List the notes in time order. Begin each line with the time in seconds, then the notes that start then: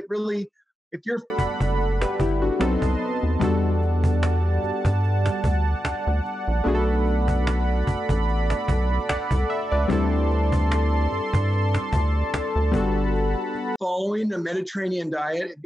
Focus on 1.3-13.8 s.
Already playing: G3 A3 B3 D4 F#4 A4 D5 F#5 B5
1.39 F#1, cajon bass
1.60 F#1, cajon bass
1.79 cajon slap
2.01 G4 B4, cajon slap
2.20 G1 E4 G4, cajon bass
2.42 D4 F#4
2.59 B1 F#3 B3 C4 D#4 A4 B4 D#5 A5 C6, cajon slap
2.82 C2, cajon bass
3.23 D#2
3.39 E2 G3 B3 D4 F#4 D5 F#5 A5, cajon bass
3.44 A4
3.82 cajon slap
4.04 cajon bass
4.23 cajon slap
4.63 G2, cajon slap
4.85 G2, cajon bass, cajon slap
5.03 cajon slap
5.26 cajon slap
5.44 D2, cajon bass
5.85 D2, cajon slap
6.07 D2
6.25 cajon slap
6.48 A#1
6.64 B1 A3 B3 D4 F#4 A4 B5, cajon slap
6.68 G#4
6.75 A4
7.06 cajon slap
7.28 cajon bass
7.47 cajon slap
7.87 A1, cajon bass
8.09 A1, cajon bass, cajon slap
8.28 cajon slap
8.50 cajon slap
8.68 B1, cajon bass
9.09 C2 D5 F#5, cajon slap
9.31 C2, cajon bass
9.50 E5
9.71 C#2 B4 D5
9.88 D2 G3 C4 D4 E4 A5 C6, cajon bass
9.92 A4
10.30 cajon slap
10.52 cajon bass
10.72 cajon slap
11.12 G2, cajon slap
11.33 G2, cajon bass, cajon slap
11.52 cajon slap
11.75 cajon slap
11.93 D2, cajon bass
12.34 D2, cajon slap
12.56 D2
12.72 G1 G3 B3 D4 F#4 F#5 B5, cajon bass
12.76 A4
13.14 cajon slap
13.55 cajon slap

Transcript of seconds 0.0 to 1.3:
really, if you're